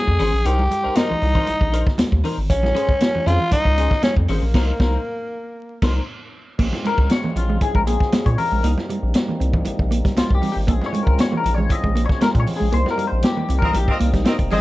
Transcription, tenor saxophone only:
Already playing: G#4
0.46 G4
0.96 D#4
2.50 C#4
3.27 F4
3.52 D#4
4.04 C#4
4.29 A#3

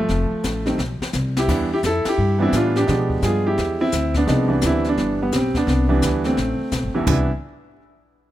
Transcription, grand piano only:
Already playing: A3
0.00 F3
0.66 D#3 G3 A3 C4
1.38 E4 G4
1.48 E3 G3 B3 D4
1.74 E4 G4
1.86 E4 A4
2.08 E4 G4
2.39 E3 G3 B3 D4 E4
2.43 C4
2.56 D4 F4
2.77 D4 G4
2.87 F3 G#3 B3 D4
3.24 F4 G#4
3.47 E4 G4
3.81 C4 E4
4.17 B3 D4
4.26 F3 G#3 C4 D#4
4.48 E3 G3 B3 D4
4.66 C4 E4
4.88 B3 D4
5.22 G3 B3
5.36 G3 C4
5.57 B3 D4
5.89 E3 G3 B3 D4
6.26 A3 C4
6.94 C2 E3 G3 B3 E4
7.08 E3 G3 B3 D4 E4

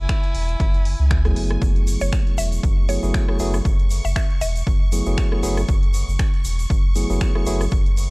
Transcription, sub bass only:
0.35 E1
0.60 F#1
1.00 C#2
1.36 F#1
1.62 F#1
2.01 F#1
2.38 E1
2.63 F#1
3.03 F#1
3.40 F#1
3.65 F#1
4.05 F#1
4.41 E1
4.67 F#1
5.07 F#1
5.43 F#1
5.69 F#1
6.08 F#1
6.45 E1
6.70 F#1
7.10 F#1
7.46 F#1
7.72 F#1

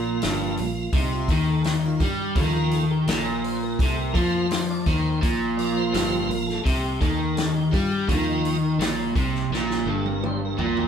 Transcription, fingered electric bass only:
Already playing: A#1
0.24 G1
0.59 A#1
0.93 C2
1.28 D#2
2.00 G2
2.36 D#2
3.07 A#1
3.79 C2
4.15 F2
4.86 D#2
5.23 A#1
5.94 G1
6.29 A#1
6.65 C2
7.01 D#2
7.73 G2
8.08 D#2
8.79 A#1
9.16 C2
9.50 A#1
9.85 G1
10.58 A#1

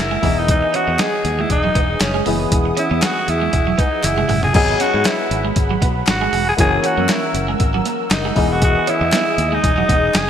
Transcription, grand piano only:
Already playing: E3 A#3 C#4 F#4
0.22 E3 B3 D#4 G#4
2.25 E3 B3 G#4 D#5
4.53 F#3 B3 G#4 D#5
6.57 E3 A#3 C#4 F#4
8.35 E3 B3 G#4 D#5

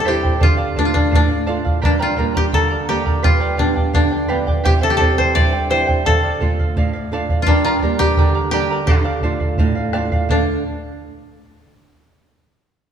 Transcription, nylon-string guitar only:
Already playing: G2
0.08 G3 C4 E4
0.43 D3
0.78 A3 D4 F4
1.15 A2
1.48 A3 D4 F4
1.84 G2
2.19 G3 A#3 D4
2.54 D3
2.89 G3 A#3 D4
3.25 G2
3.59 F3 G3 B3
3.94 D3
4.30 F3 G3 B3
4.65 C3
5.00 G3 C4 E4
5.36 G2
5.70 G3 C4 E4
6.07 D3
6.41 A3 D4 F4
6.77 A2
7.12 A3 D4 F4
7.48 G2
7.83 G3 A#3 D4
8.19 D3
8.53 G3 A#3 D4
8.89 D3
9.24 A3 D4 F4
9.60 A2
9.95 A3 D4 F4
10.29 D3 A3

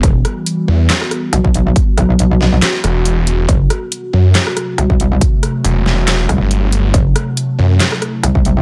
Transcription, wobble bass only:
0.03 E1
1.33 B1
1.97 B1
3.49 F#1
4.78 C2
6.29 C2
6.94 F#1
8.23 C2

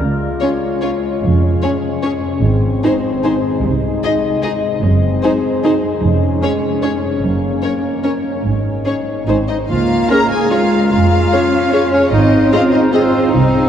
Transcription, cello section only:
0.00 C#3
1.22 F2
2.43 G#2
3.64 C3
4.84 F#2
6.03 F2
7.23 F#2
8.44 G#2
9.28 G#2
9.69 A#3
10.51 G#3
11.32 C#4
12.13 C4
12.94 F4
13.34 D#4

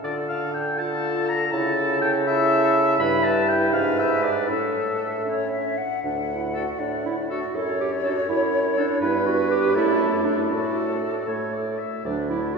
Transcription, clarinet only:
0.05 F4
0.80 F4
1.53 E4
2.27 E4
3.00 E4
3.73 D4
4.50 D4
5.27 C#4
6.04 D4
6.29 E4
6.55 F#4
6.80 D4
7.06 E4
7.30 F#4
7.55 A4
7.80 G4
8.04 F#4
8.29 E4
8.78 D4
9.02 E4
9.26 F#4
9.51 G4
9.76 E4
10.25 D4
10.52 F#4
12.05 D4
12.30 E4
12.55 F#4

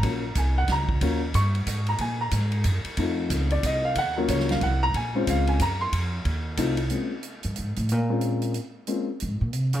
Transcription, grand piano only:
Already playing: A#5
0.03 F#3 A#3 C#4 F4
0.38 G#5
0.58 F#5
0.72 A#5
1.02 F#3 A#3 C#4 F4
1.35 C#6
1.89 A#5
2.01 G#5
2.21 A#5
2.98 A3 C4 D#4 F4
3.52 D5
3.66 D#5
3.85 F5
3.98 F#5
4.17 F#3 A#3 C#4 F4 A#4
4.30 C#5
4.51 F5
4.63 F#5
4.83 A#5
4.96 G#5
5.15 G#3 C4 C#4 F4 C5
5.30 F5
5.49 G#5
5.62 A#5
5.81 C6
6.58 A3 C4 D#4 F4
6.90 G#3 A#3 C4 C#4 F4
8.10 G#3 A#3 C4 C#4 F4
8.88 G#3 A#3 C4 C#4 F4

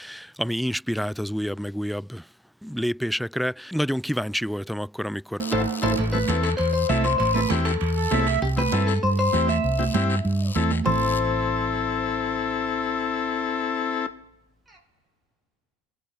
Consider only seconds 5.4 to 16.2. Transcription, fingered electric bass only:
5.52 A1
5.83 A1
5.98 A1
6.28 E2
6.59 E2
6.89 C2
7.19 A1
7.51 E2
7.81 E2
8.11 C2
8.42 C2
8.72 G2
9.03 G2
9.33 E2
9.64 C2
9.94 G2
10.24 G2
10.55 E2
10.86 A1

